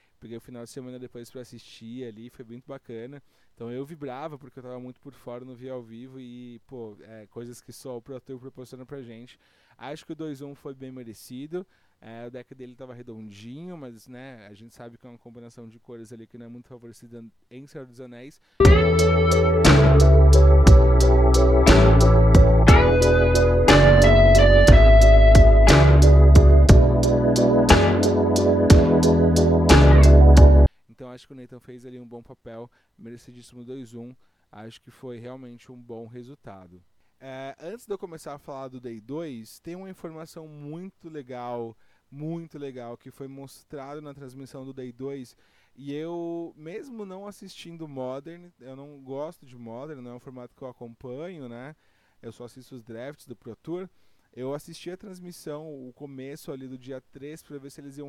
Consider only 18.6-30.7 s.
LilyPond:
<<
  \new Staff \with { instrumentName = "Lead electric guitar" } { \time 12/8 \key e \mixolydian \tempo 4. = 60 a'2. r2. | b'4. d''8 e''8 d''8 e''2.~ | e''1~ e''4 r4 | }
  \new Staff \with { instrumentName = "Tine electric piano" } { \time 12/8 \key e \mixolydian << { r1. | r1. | r1 r4 e''16 fis''16 gis''8 | } \\ { <g' b' cis''>8 <g' b' cis''>8 <g' b' cis''>8 <g' b' e''>8 <g' b' e''>8 <g' b' cis''>8 <g' b' cis''>8 <g' b' cis''>8 <g' b' cis''>8 <g' b' cis''>8 <g' b' cis''>8 <g' b' cis''>8 | <fis' gis' d''>8 <fis' gis' d''>8 <fis' gis' d''>8 <fis' gis' d''>8 <fis' gis' d''>8 <fis' gis' d''>8 <fis' gis' e''>8 <fis' gis' d''>8 <fis' gis' d''>8 <fis' gis' d''>8 <fis' gis' d''>8 <fis' gis' d''>8 | <fis' gis' d''>8 <fis' gis' d''>8 <fis' gis' d''>8 <fis' gis' d''>8 <fis' gis' d''>8 <fis' gis' d''>8 <fis' gis' d''>8 <fis' gis' d''>8 <fis' gis' d''>8 <fis' gis' d''>8 <fis' gis' d''>8 <fis' gis' d''>8 | } >> }
  \new Staff \with { instrumentName = "Tonewheel organ" } { \time 12/8 \key e \mixolydian <cis' e' g' a'>1. | <b d' e' gis'>1. | <gis b d' e'>1. | }
  \new Staff \with { instrumentName = "Clean electric guitar" } { \time 12/8 \key e \mixolydian r4. <a, g cis' e'>8 r2 r8 <a, g cis' e'>8 r4 | <e b d' gis'>8 r4 <e b d' gis'>8 r2 r8 <e b d' gis'>8 r4 | r4. <e b d' gis'>8 r2 r8 <e b d' gis'>8 r4 | }
  \new Staff \with { instrumentName = "Upright bass" } { \clef bass \time 12/8 \key e \mixolydian e,4. cis,4. b,,4. a,,4. | e,,4. fis,,4. gis,,4. cis,4. | b,,4. fis,4. e,4. cis,4. | }
  \new DrumStaff \with { instrumentName = "Drums" } \drummode { \time 12/8 <hh bd>8 hh8 hh8 <hh sn>8 hh8 hh8 <hh bd>8 hh8 hh8 <hh sn>8 hh8 <hh bd>8 | <hh bd>8 hh8 hh8 <hh sn>8 hh8 hh8 <hh bd sn>8 hh8 <hh bd>8 <hh sn>8 hh8 <hh bd>8 | <hh bd>8 hh8 hh8 <hh sn>8 hh8 hh8 <hh bd sn>8 hh8 hh8 <hh sn>8 hh8 <hh bd>8 | }
>>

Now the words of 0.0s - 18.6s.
Peguei o final de semana depois para assistir ali, foi muito bacana. Então eu vibrava porque eu estava muito por fora, no via ao vivo e, pô, é, coisas que só o Pro proporciona pra gente. Acho que o 2-1 foi bem merecido. É, o deck dele estava redondinho, mas né, a gente sabe que é uma combinação de cores ali que não é muito favorecida em Senhor dos Anéis.